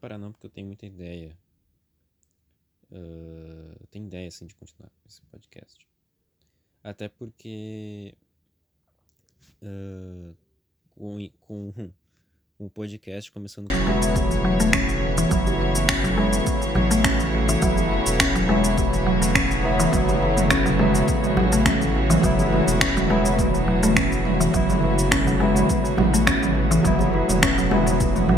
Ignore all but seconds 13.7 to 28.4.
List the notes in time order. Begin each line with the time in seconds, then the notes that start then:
Already playing: E1 C#3 E3 F#3 A3 B3 E4 F#4 C#5
13.73 F#3, cabasa
13.85 F#3 G#3 B3, high bongo
13.89 E4
14.02 cabasa
14.16 kick, high bongo, cabasa
14.31 high conga, cabasa
14.45 F#3
14.60 A3, cabasa
14.73 C#4, finger snap, kick, high conga, cabasa
14.89 cabasa
15.18 E3, cabasa
15.29 F#1 F#3 B3 E4, kick, cabasa
15.47 high bongo, cabasa
15.60 high bongo
15.75 high conga, cabasa
15.89 C#4, finger snap, kick, cabasa
16.04 F#3, low conga, cabasa
16.15 F#3 G#3 B3, high bongo
16.20 E4
16.33 cabasa
16.47 kick, cabasa
16.62 cabasa
16.75 A1 F#3, high bongo, low conga
16.91 A3, cabasa
17.04 C#4, finger snap, kick, cabasa
17.20 high conga, cabasa
17.33 high bongo
17.49 E3, high conga, cabasa
17.60 F#1 F#3 B3 E4, kick, cabasa
17.77 high bongo, high conga, cabasa
17.91 high bongo
18.06 E1, high conga, cabasa
18.20 C#4, finger snap, kick, cabasa
18.35 F#3, cabasa
18.47 F#3 G#3 B3, high bongo
18.51 E4
18.64 cabasa
18.78 kick, high bongo, cabasa
18.93 high conga, cabasa
19.07 F#3
19.22 A3, cabasa
19.35 C#4, finger snap, kick, high conga, cabasa
19.51 cabasa
19.63 F#3 B3 E4
19.80 E3, cabasa
19.91 F#1 F#3 B3, kick, mid tom, cabasa
19.95 E4
20.09 high bongo, cabasa
20.23 high bongo
20.37 mid tom, high conga, cabasa
20.51 C#4, finger snap, kick, cabasa
20.66 F#3, low conga, cabasa
20.78 F#3 G#3 B3, mid tom, high bongo
20.82 E4
20.95 cabasa
21.08 kick, cabasa
21.24 mid tom, cabasa
21.37 A1 F#3, high bongo, low conga
21.52 A3, cabasa
21.66 C#4, finger snap, kick, mid tom, cabasa
21.81 high conga, cabasa
21.95 high bongo
22.10 E3, mid tom, high conga, cabasa
22.21 F#1 F#3 B3, kick, cabasa
22.25 E4
22.39 high bongo, high conga, cabasa
22.52 mid tom, high bongo
22.67 E1, high conga, cabasa
22.81 C#4, finger snap, kick, cabasa
22.97 F#3, mid tom, cabasa
23.08 F#3 G#3 B3, high bongo
23.12 E4
23.25 cabasa
23.39 kick, mid tom, high bongo, cabasa
23.54 high conga, cabasa
23.68 F#3
23.83 A3, mid tom, cabasa
23.96 C#4, finger snap, kick, high conga, cabasa
24.12 cabasa
24.25 mid tom
24.40 E3, cabasa
24.52 F#1 F#3 B3, kick, cabasa
24.56 E4
24.69 mid tom, high bongo, cabasa
24.82 high bongo
24.98 high conga, cabasa
25.11 C#4, finger snap, kick, mid tom, cabasa
25.26 F#3, low conga, cabasa
25.39 F#3 G#3 B3 E4, high bongo
25.56 mid tom, cabasa
25.69 kick, cabasa
25.85 cabasa
25.98 A1 F#3, mid tom, high bongo, low conga
26.14 A3, cabasa
26.27 C#4, finger snap, kick, cabasa
26.42 mid tom, high conga, cabasa
26.55 high bongo
26.71 E3, high conga, cabasa
26.83 F#1 F#3 B3 E4, kick, mid tom, cabasa
26.99 high bongo, high conga, cabasa
27.13 high bongo
27.28 E1, mid tom, high conga, cabasa
27.43 C#4, finger snap, kick, cabasa
27.58 F#3, cabasa
27.70 F#3 G#3 B3 E4, mid tom, high bongo
27.87 low conga, cabasa
28.00 kick, high bongo, cabasa
28.16 mid tom, high conga, cabasa
28.29 A1 F#3, low conga